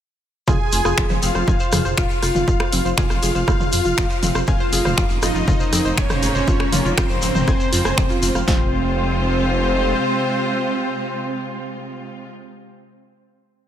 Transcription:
0.48 detuned saw bass F1, synth arpeggio sound F4, supersaw synth G#4, analog polysynth G#5, kick, cross-stick, mid tom, shekere
0.72 detuned saw bass F1, synth arpeggio sound F4, open hi-hat, shekere
0.85 detuned saw bass F1, synth arpeggio sound F4, cross-stick, shekere
0.98 detuned saw bass F1, synth arpeggio sound F4, finger snap, kick, shekere
1.10 detuned saw bass F1, synth arpeggio sound C5, mid tom, shekere
1.22 detuned saw bass F1, synth arpeggio sound C4, supersaw synth F4, analog polysynth F5, open hi-hat, shekere
1.35 detuned saw bass F1, synth arpeggio sound C5, cross-stick, shekere
1.47 detuned saw bass F1, synth arpeggio sound G#5, kick, shekere
1.60 synth arpeggio sound C5, shekere
1.72 detuned saw bass F2, synth arpeggio sound G#4, cross-stick, mid tom, open hi-hat, shekere
1.85 detuned saw bass F1, synth arpeggio sound C5, shekere
1.97 detuned saw bass D#1, synth arpeggio sound F4, supersaw synth F4, analog polysynth F5, finger snap, kick, shekere
2.11 shekere
2.23 detuned saw bass F1, synth arpeggio sound F4, cross-stick, open hi-hat, shekere
2.35 detuned saw bass F1, synth arpeggio sound F4, mid tom, shekere
2.48 detuned saw bass F1, synth arpeggio sound F4, kick, shekere
2.60 synth arpeggio sound C5, finger snap, cross-stick
2.73 detuned saw bass F1, synth arpeggio sound C4, open hi-hat, shekere
2.85 detuned saw bass F1, synth arpeggio sound C5, shekere
2.98 detuned saw bass F1, supersaw synth F4, analog polysynth F5, synth arpeggio sound G#5, finger snap, kick, mid tom, shekere
3.10 detuned saw bass F1, synth arpeggio sound C5, cross-stick, shekere
3.23 detuned saw bass F1, synth arpeggio sound G#4, open hi-hat, shekere
3.35 detuned saw bass F1, synth arpeggio sound C5, shekere
3.48 detuned saw bass F1, synth arpeggio sound F4, kick, cross-stick, shekere
3.60 mid tom, shekere
3.72 detuned saw bass F2, synth arpeggio sound F4, open hi-hat, shekere
3.85 detuned saw bass F1, synth arpeggio sound F4, shekere
3.98 detuned saw bass D#1, synth arpeggio sound F4, finger snap, kick, cross-stick, shekere
4.10 synth arpeggio sound C5, shekere
4.23 detuned saw bass F1, synth arpeggio sound C4, mid tom, open hi-hat, shekere
4.35 detuned saw bass F1, synth arpeggio sound C5, cross-stick, shekere
4.47 detuned saw bass F1, string section G#2 C#3 A#3, supersaw synth F4, analog polysynth F5, synth arpeggio sound G#5, kick, shekere
4.60 synth arpeggio sound C5
4.73 detuned saw bass F1, synth arpeggio sound G#4, open hi-hat, shekere
4.85 detuned saw bass F1, synth arpeggio sound C5, cross-stick, mid tom, shekere
4.97 detuned saw bass F1, synth arpeggio sound F4, finger snap, kick, shekere
5.10 detuned saw bass F1, shekere
5.22 detuned saw bass F1, supersaw synth D#4, synth arpeggio sound F4, analog polysynth D#5, cross-stick, open hi-hat, shekere
5.35 detuned saw bass F1, synth arpeggio sound F4, shekere
5.48 detuned saw bass F1, synth arpeggio sound F4, kick, mid tom, shekere
5.60 synth arpeggio sound C5, shekere
5.73 detuned saw bass F2, synth arpeggio sound C4, cross-stick, open hi-hat, shekere
5.85 detuned saw bass F1, synth arpeggio sound C5, shekere
5.98 detuned saw bass D#1, supersaw synth C#4, analog polysynth C#5, synth arpeggio sound G#5, finger snap, kick, shekere
6.10 synth arpeggio sound C5, cross-stick, mid tom, shekere
6.23 detuned saw bass F1, synth arpeggio sound G#4, open hi-hat, shekere
6.35 detuned saw bass F1, synth arpeggio sound C5, shekere
6.47 detuned saw bass F1, synth arpeggio sound F4, kick, shekere
6.60 finger snap, cross-stick
6.73 detuned saw bass F1, synth arpeggio sound F4, mid tom, open hi-hat, shekere
6.85 detuned saw bass F1, synth arpeggio sound F4, shekere
6.98 detuned saw bass F1, supersaw synth C4, synth arpeggio sound F4, analog polysynth C5, finger snap, kick, cross-stick, shekere
7.10 detuned saw bass F1, synth arpeggio sound C5, shekere
7.22 detuned saw bass F1, synth arpeggio sound C4, open hi-hat, shekere
7.35 detuned saw bass F1, synth arpeggio sound C5, mid tom, shekere
7.48 detuned saw bass F1, synth arpeggio sound G#5, kick, cross-stick, shekere
7.60 synth arpeggio sound C5, shekere
7.72 detuned saw bass F2, synth arpeggio sound F4, open hi-hat, shekere
7.85 detuned saw bass F1, synth arpeggio sound G#5, cross-stick, shekere
7.98 detuned saw bass D#1, synth arpeggio sound C5, finger snap, kick, mid tom, shekere
8.10 synth arpeggio sound F4, shekere
8.22 detuned saw bass F1, synth arpeggio sound F4, open hi-hat, shekere
8.35 detuned saw bass F1, synth arpeggio sound F5, cross-stick, shekere
8.48 detuned saw bass F1, supersaw synth C4, string section F4, synth arpeggio sound F4, analog polysynth C5, kick, snare

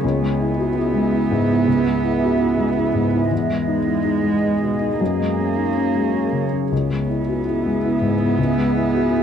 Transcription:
Already playing: ambient pad G#4
0.02 upright piano C#2, cello B3, ambient pad B3 E5
0.22 upright piano G#3
0.40 upright piano E4
0.58 upright piano F#4
0.76 upright piano E4
0.94 upright piano G#3
1.12 upright piano E4
1.31 upright piano G#2
1.50 upright piano E4
1.67 upright piano C#2
1.85 upright piano G#3
2.03 upright piano E4
2.22 upright piano F#4
2.40 upright piano E4
2.58 upright piano G#3
2.77 upright piano E4
2.94 upright piano G#2
3.13 upright piano E4
3.31 upright piano E2, cello G#3, ambient pad G#4 D#5
3.49 upright piano G#3
3.67 upright piano D#4
3.86 upright piano E4
4.04 upright piano D#4
4.24 upright piano G#3
4.43 upright piano D#4
4.62 upright piano B2
4.81 upright piano D#4
5.00 upright piano F#2, cello A#3, ambient pad A#3 C#5
5.20 upright piano G#3
5.39 upright piano C#4
5.57 upright piano D#4
5.76 upright piano C#4
5.95 upright piano G#3
6.14 upright piano C#4
6.32 upright piano C#3
6.53 upright piano C#4
6.71 upright piano C#2, ambient pad B3 G#4 E5, cello B3
6.90 upright piano G#3
7.09 upright piano E4
7.27 upright piano F#4
7.46 upright piano E4
7.65 upright piano G#3
7.84 upright piano E4
8.01 upright piano G#2
8.20 upright piano E4
8.38 upright piano C#2
8.58 upright piano G#3
8.75 upright piano E4
8.94 upright piano F#4
9.11 upright piano E4

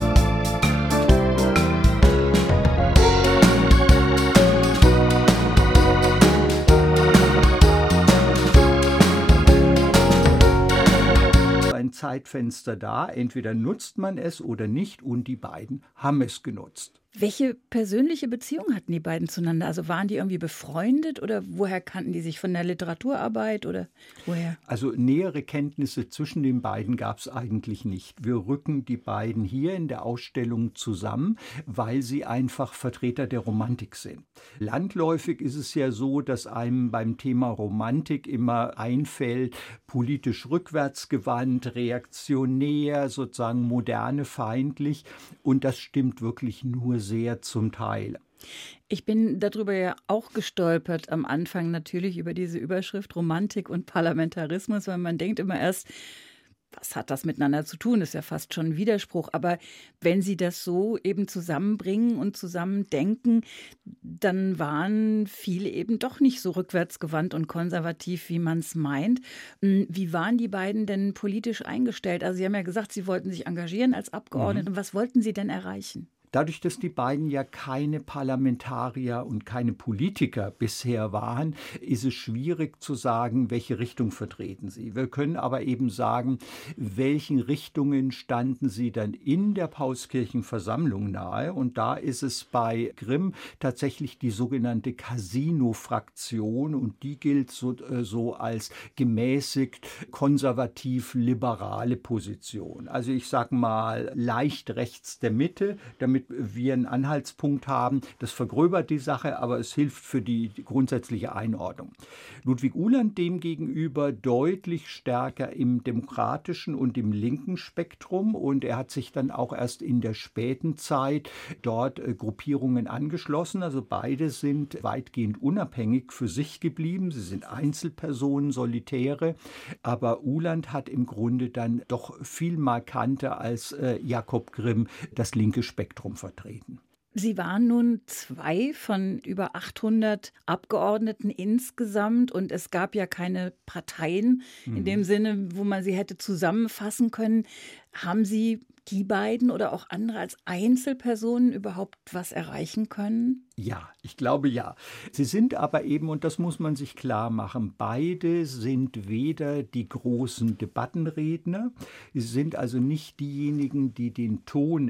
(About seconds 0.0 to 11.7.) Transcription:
Already playing: fingered electric bass A#1, tonewheel organ F3 A3 D4 A4, grand piano F4, string section D5 F5 A5 D6
0.16 fingered electric bass A1, kick, closed hi-hat
0.45 closed hi-hat
0.62 fingered electric bass D2, tonewheel organ C5 F5, cross-stick, closed hi-hat
0.90 grand piano A3 D4 F4 D5, tonewheel organ A4 D5, closed hi-hat
1.01 cross-stick
1.08 fingered electric bass C2, grand piano C3 G3 C4 E4 C5, tonewheel organ G3 C4 E4 C5, string section C5 E5 G5 C6, kick, closed hi-hat
1.36 grand piano G3 C4 D4 A#4, closed hi-hat
1.42 grand piano E4
1.56 fingered electric bass E2, tonewheel organ A4 D5, cross-stick, closed hi-hat
1.84 fingered electric bass A1, tonewheel organ A#4 E5, kick, closed hi-hat
2.01 fingered electric bass C#2, grand piano C#3 G#3 C#4 F4 B4, tonewheel organ G#3 C#4 E4 B4, string section C#5 F5 G#5 B5, kick, snare
2.07 tonewheel organ F4
2.34 snare
2.49 fingered electric bass E1, tonewheel organ A#4 D#5, grand piano B4 D#5, mid tom
2.65 floor tom
2.76 fingered electric bass F1, tonewheel organ F4 B4, grand piano C#5 F5
2.96 fingered electric bass F#1, grand piano C#4 F#4 A4, kick, crash, tambourine
3.02 grand piano A#4
3.23 tonewheel organ F#3 A#3 C#4 F#4 A#4, ride, tambourine
3.43 fingered electric bass A#1, snare, clap, ride, tambourine
3.71 tonewheel organ C#5, kick, ride, tambourine
3.89 fingered electric bass C#2, grand piano C#4 F#4 C#5, tonewheel organ C#4 F#4 A#4, kick, ride, tambourine
4.17 ride, tambourine
4.35 fingered electric bass A#1, grand piano C#4 F#4 C#5, tonewheel organ C#4 G#4, snare, clap, ride, tambourine
4.63 ride, tambourine
4.73 tonewheel organ G#4, snare
4.82 fingered electric bass B1, grand piano B2 D#4 F#4 B4, tonewheel organ B3 D#4 F#4, kick, ride, tambourine
5.10 ride, tambourine
5.28 fingered electric bass A#1, snare, clap, ride, tambourine
5.56 fingered electric bass G#1, tonewheel organ F#3 B3 D#4 F#4 B4, kick, ride, tambourine
5.75 fingered electric bass F#1, grand piano D#4 F#4 B4, kick, ride, tambourine
6.02 ride, tambourine
6.21 fingered electric bass D2, grand piano D#4 F#4 G#4, snare, clap, ride, tambourine
6.50 snare, ride, tambourine
6.67 fingered electric bass D#2, grand piano D#3 D#4 F#4 A#4, tonewheel organ F#3 A#3 D#4, kick, ride, tambourine
6.96 tonewheel organ D#4 F#4 A#4, ride, tambourine
7.15 fingered electric bass C#2, snare, clap, ride, tambourine
7.42 tonewheel organ C#5, kick, ride, tambourine
7.61 fingered electric bass D#2, grand piano D#4 F#4 G#4, tonewheel organ D#4 F#4 A#4, kick, ride, tambourine
7.90 fingered electric bass F2, ride, tambourine
8.08 fingered electric bass C2, grand piano D#4 F#4 C#5, snare, clap, ride, tambourine
8.35 tonewheel organ A#4, snare, ride, tambourine
8.45 snare
8.54 fingered electric bass C#2, grand piano C#3 C#4 F4 G#4, tonewheel organ F4 G#4 C#5, kick, ride, tambourine
8.82 ride, tambourine
9.01 fingered electric bass F2, snare, clap, ride, tambourine
9.29 fingered electric bass D#2, tonewheel organ F3 G#3 C#4, kick, ride, tambourine
9.47 fingered electric bass C#2, clean electric guitar F3 C#4, grand piano C#4 F4 G#4, kick, ride, tambourine
9.76 clean electric guitar G#3 F4, ride, tambourine
9.93 fingered electric bass F1, clean electric guitar B3 G#4, grand piano C#4 F4 A#4, snare, clap, tambourine
10.10 snare
10.23 floor tom, tambourine
10.40 fingered electric bass F#1, grand piano C#4 F#4 A#4, kick, ride, tambourine
10.69 tonewheel organ F#3 A#3 C#4 A#4 C#5 F#5, ride, tambourine
10.87 fingered electric bass G#1, snare, clap, ride, tambourine
11.15 tonewheel organ D#5, kick, ride, tambourine
11.33 fingered electric bass A#1, grand piano C#4 F#4 A#4, tonewheel organ F#4 A#4 C#5, kick, ride, tambourine
11.61 ride, tambourine

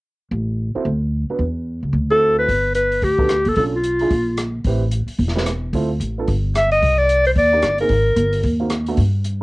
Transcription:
0.31 upright bass A1
0.75 grand piano C4 E4 F#4 A4, muted upright bass stroke
0.85 upright bass D2
1.30 grand piano B3 D4 F#4 B4, muted upright bass stroke
1.39 upright bass E2
1.83 upright bass C#2
1.93 upright bass D2
2.11 grand piano C4 E4 F#4 A4, clarinet A4
2.39 clarinet B4
2.48 upright bass G1, kick, open hi-hat
2.75 clarinet B4, closed hi-hat
2.92 open hi-hat
3.02 upright bass D2, clarinet G4, kick, open hi-hat
3.18 grand piano B3 D4 F#4 A4, kick
3.29 cross-stick, closed hi-hat
3.45 upright bass A#1, clarinet A4, open hi-hat
3.56 upright bass B1, grand piano C#4 D4 F4 A4, clarinet A4, kick, open hi-hat
3.75 clarinet F4
3.84 closed hi-hat
3.99 grand piano D4 E4 F4 G#4, open hi-hat
4.11 upright bass A#1, kick, open hi-hat
4.37 cross-stick, closed hi-hat
4.64 upright bass A1, grand piano C4 E4 G4 B4, kick, open hi-hat
4.91 closed hi-hat
5.06 muted upright bass stroke, open hi-hat
5.18 upright bass E1, kick, open hi-hat
5.28 snare
5.35 grand piano C4 E4 G4 B4, snare
5.46 cross-stick, closed hi-hat
5.73 upright bass D2, grand piano C4 E4 F4 A4, kick, open hi-hat
6.00 upright bass A1, closed hi-hat
6.18 grand piano B3 D4 F4 A4
6.28 upright bass G1, kick, open hi-hat
6.55 clarinet E5, cross-stick, closed hi-hat
6.72 clarinet D#5, open hi-hat
6.82 upright bass C2, kick, open hi-hat
6.98 clarinet D5
7.09 closed hi-hat
7.25 clarinet C5, open hi-hat
7.35 upright bass D#2, clarinet D5, kick, open hi-hat
7.53 grand piano A#3 D4 D#4 G4
7.62 upright bass G1, cross-stick, closed hi-hat
7.78 grand piano A#3 C4 D#4 G#4, clarinet A#4, open hi-hat
7.89 upright bass G#1, kick, open hi-hat
8.16 upright bass G1, closed hi-hat
8.33 open hi-hat
8.43 upright bass D#2, kick, open hi-hat
8.60 grand piano A#3 C4 D#4 F#4
8.70 cross-stick, closed hi-hat
8.86 grand piano A3 B3 D4 F#4, open hi-hat
8.97 upright bass G2, kick, open hi-hat
9.24 closed hi-hat

